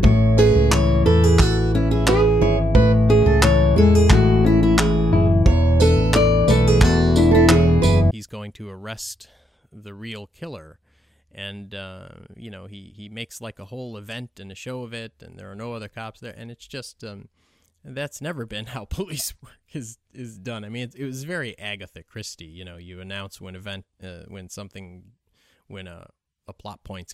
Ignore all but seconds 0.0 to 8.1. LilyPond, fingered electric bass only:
\new Staff \with { instrumentName = "Fingered electric bass" } { \clef bass \time 4/4 \key a \major \tempo 4 = 89 a,,8. cis,8. e,8 a,,4. gis,,8 | a,,8. cis,8. e,8 a,,4. fis,,8 | e,,8. a,,8. b,,8 e,,4. fis,,8 | }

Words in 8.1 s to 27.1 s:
he's going to arrest the real killer, and uh, you know he he makes like a whole event and a show of it, and there are no other cops there, and it's just. Um, that's never been how police work is is done. I mean, it, it was very Agatha Christie. You know, you announce when event uh, when something when a a plot point's